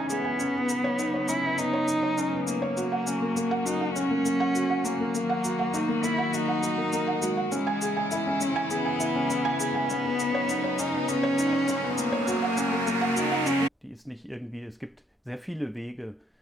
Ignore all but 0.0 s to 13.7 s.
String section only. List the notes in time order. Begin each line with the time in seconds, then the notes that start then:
Already playing: C#3 E3 G#3 C#4
0.40 F#3 B3 D#4
2.78 A#3 F#4
5.14 D#3 F#4
7.53 C#3 E3 G#3 E4
9.89 F#3 B3 D#4
12.27 C#3 F#4 A#4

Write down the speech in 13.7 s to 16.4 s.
Die ist nicht irgendwie, es gibt sehr viele Wege,